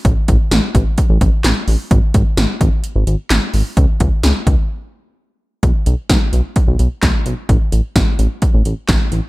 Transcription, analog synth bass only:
X:1
M:4/4
L:1/16
Q:1/4=129
K:Alyd
V:1 name="Analog synth bass" clef=bass
A,,, z A,,, z A,,, z A,,, z2 A,,, A,,, z A,,, z A,,, z | G,,, z G,,, z G,,, z G,,, z2 G,,, G,,, z G,,, z G,,, z | C,, z C,, z C,, z C,, z8 z | B,,, z B,,, z B,,, z B,,, z2 B,,, B,,, z B,,, z B,,, z |
A,,, z A,,, z A,,, z A,,, z2 A,,, A,,, z A,,, z A,,, z |]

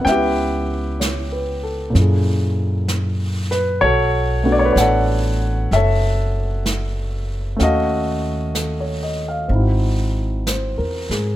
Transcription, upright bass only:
X:1
M:4/4
L:1/8
Q:"Swing" 1/4=64
K:Bdor
V:1 name="Upright bass" clef=bass
C,,4 F,,4 | B,,,2 A,,,2 F,,,4 | ^D,,4 G,,,2- (3G,,, E,, G,, |]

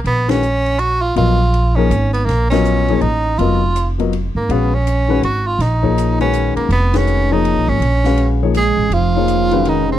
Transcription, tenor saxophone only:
X:1
M:3/4
L:1/16
Q:"Swing" 1/4=163
K:Bbphr
V:1 name="Tenor saxophone"
C2 D6 G2 F2 | F6 D4 C2 | B,2 D6 E4 | F4- F z4 z B,2 |
C2 D6 G2 F2 | E6 D4 B,2 | C2 D4 E4 D2- | D4- D z3 A4 |
F8 E2 D2 |]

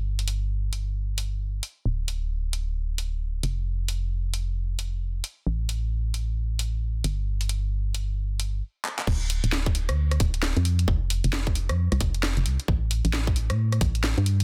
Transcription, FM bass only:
X:1
M:4/4
L:1/16
Q:"Swing 16ths" 1/4=133
K:F
V:1 name="FM bass" clef=bass
G,,,12- G,,,2 z2 | D,,,12- D,,,2 F,,,2- | F,,,12- F,,,2 z2 | A,,,12- A,,,2 G,,,2- |
G,,,12 z4 | D,,,3 D,,,4 D,,3 D,,,3 F,,3 | F,,,3 F,,,4 F,,2 C,, F,,,3 F,,, C,, z | A,,,3 A,,,4 A,,3 A,,,3 G,,3 |]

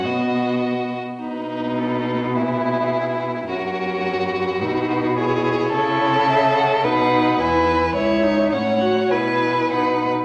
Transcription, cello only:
X:1
M:2/4
L:1/8
Q:1/4=106
K:B
V:1 name="Cello" clef=bass
B,,3 z | B,,4- | B,,4 | F,,4 |
B,,4 | [K:E] C,4 | B,,2 E,,2 | C,,2 A,,2 |
B,,2 B,, z |]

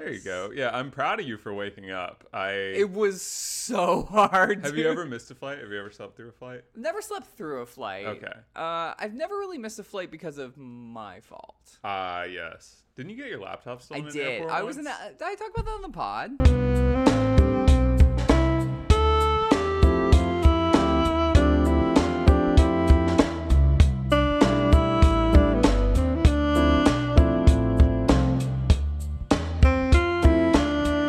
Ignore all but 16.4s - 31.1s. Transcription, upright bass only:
X:1
M:4/4
L:1/16
Q:"Swing 16ths" 1/4=98
K:Ddor
V:1 name="Upright bass" clef=bass
C,,3 z A,,,3 z B,,,4 C,,3 z | D,,3 z E,,3 z F,,4 D,,2 _E,,2 | D,,3 z E,,3 z F,,4 E,,2 ^C,,2 | C,,3 z B,,,4 A,,,4 G,,,2 _E,,2 |
D,,3 z B,,,3 z A,,,4 C,,4 | D,,3 z E,,3 z F,,4 D,,2 _E,,2 |]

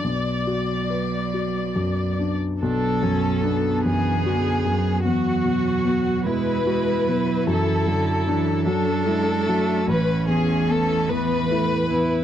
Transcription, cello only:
X:1
M:6/8
L:1/16
Q:3/8=50
K:Bdor
V:1 name="Cello" clef=bass
F,8- F,3 z | F,6 E,2 D,2 F,2 | F,6 G,2 G,2 F,2 | E,2 D,2 E,2 F,2 G,2 A,2 |
E,12 |]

